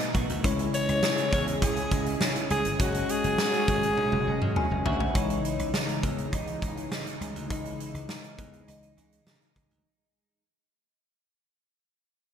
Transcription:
Already playing: B2 D#3 A3 B3 D#4 F#4 B4
0.00 closed hi-hat
0.15 B1 F#4, kick, closed hi-hat
0.29 D2, closed hi-hat
0.43 C#2 C#3 E3 G#3 C#4 E4 G#4 C#5, kick, closed hi-hat
0.59 closed hi-hat
0.73 G#3 C#5, closed hi-hat
0.89 C#2, closed hi-hat
1.03 G#4, snare
1.18 closed hi-hat
1.32 E2 G#3 C#5, kick, closed hi-hat
1.48 closed hi-hat
1.62 C#2 C#4 G#4, kick, closed hi-hat
1.76 closed hi-hat
1.92 C#2 G#3, kick, closed hi-hat
2.06 closed hi-hat
2.21 C#3 C#4, snare
2.36 closed hi-hat
2.50 C#2 G#4, closed hi-hat
2.65 G1, closed hi-hat
2.74 G#4
2.79 F#1 G#3 C#4 F#4 C#5, kick, closed hi-hat
2.94 closed hi-hat
3.09 G#3 G#4, closed hi-hat
3.24 F#1, closed hi-hat
3.38 F#4, snare
3.53 closed hi-hat
3.68 G#1 G#3, kick, closed hi-hat
3.83 closed hi-hat
3.98 C#4, high tom
4.12 F#1, high tom
4.27 F#1 G#3
4.42 F#2, mid tom
4.56 C#4 G#5, mid tom
4.71 F#1
4.86 D2 F#4 E5, floor tom
5.00 floor tom
5.14 C#2 C#3 E3 G#3 D#4 C#5, kick, closed hi-hat
5.30 closed hi-hat
5.44 E3, closed hi-hat
5.59 C#2, closed hi-hat
5.74 D#4, snare
5.89 closed hi-hat
6.03 E2 G#3, kick, closed hi-hat
6.18 closed hi-hat
6.33 C#2 D#4, kick, closed hi-hat
6.47 closed hi-hat
6.62 C#2 G#3, kick, closed hi-hat
6.77 closed hi-hat
6.91 C#3 D#4, snare
7.07 closed hi-hat
7.21 C#2 G#3, closed hi-hat
7.36 D2, closed hi-hat
7.49 C#2 C#3 E3 G#3 D#4 D#5, kick, closed hi-hat
7.65 closed hi-hat
7.80 E3, closed hi-hat
7.94 C#2, closed hi-hat
8.09 D#4, snare
8.24 closed hi-hat
8.38 E2 G#3, kick, closed hi-hat
8.53 closed hi-hat
8.68 C#2 D#4, closed hi-hat
8.83 closed hi-hat
8.97 C#2 G#3, closed hi-hat
9.12 closed hi-hat
9.27 C#3 D#4, snare
9.42 closed hi-hat
9.56 C#2 G#3, kick, closed hi-hat
9.71 D2, closed hi-hat

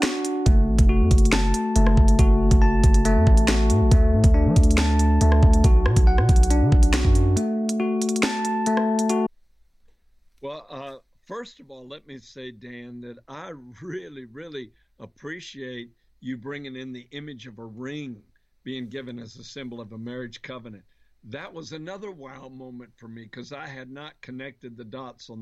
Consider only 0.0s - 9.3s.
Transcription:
Already playing: D4 F#5
0.03 F#4, snare, closed hi-hat
0.25 closed hi-hat
0.46 F#1 A3, kick, closed hi-hat
0.68 A1
0.79 F1, kick, closed hi-hat
0.89 F#4
1.00 F#2
1.11 F#1, kick, closed hi-hat
1.18 closed hi-hat
1.25 closed hi-hat
1.32 A5, snare
1.54 closed hi-hat
1.76 F#1 A3, closed hi-hat
1.87 cross-stick
1.97 F#1, kick
2.08 closed hi-hat
2.19 F#1 F#4, kick, closed hi-hat
2.51 F#1, kick, closed hi-hat
2.62 A5
2.84 F#1, kick, closed hi-hat
2.94 closed hi-hat
3.05 A3, closed hi-hat
3.16 F#2
3.27 A1, kick
3.37 closed hi-hat
3.48 F#4, snare, closed hi-hat
3.70 A2, closed hi-hat
3.81 A1
3.91 D2 A3, kick, closed hi-hat
4.13 A2
4.24 D2, kick, closed hi-hat
4.34 D4
4.45 F#3
4.56 D2, kick, closed hi-hat
4.63 closed hi-hat
4.71 closed hi-hat
4.78 A5, snare
4.99 closed hi-hat
5.21 D2 A3, closed hi-hat
5.32 cross-stick
5.43 D2, kick
5.53 closed hi-hat
5.64 B1 F#4, kick, closed hi-hat
5.86 B2, cross-stick
5.96 B1, kick, closed hi-hat
6.07 F#5
6.18 B2, cross-stick
6.29 B1, kick, closed hi-hat
6.36 closed hi-hat
6.43 closed hi-hat
6.50 D4, closed hi-hat
6.61 D3
6.72 B1, kick
6.83 closed hi-hat
6.94 F#4, snare, closed hi-hat
7.05 F#2, kick
7.15 closed hi-hat
7.37 A3, closed hi-hat
7.69 closed hi-hat
7.80 F#4
8.02 closed hi-hat
8.09 closed hi-hat
8.16 closed hi-hat
8.23 A5, snare
8.45 closed hi-hat
8.66 A3, closed hi-hat
8.77 cross-stick
8.99 closed hi-hat
9.09 F#4, closed hi-hat

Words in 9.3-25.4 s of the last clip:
Well, uh, First of all, let me say, Dan, that I really, really appreciate you bringing in the image of a ring being given as a symbol of a marriage covenant. That was another wow moment for me because I had not connected the dots on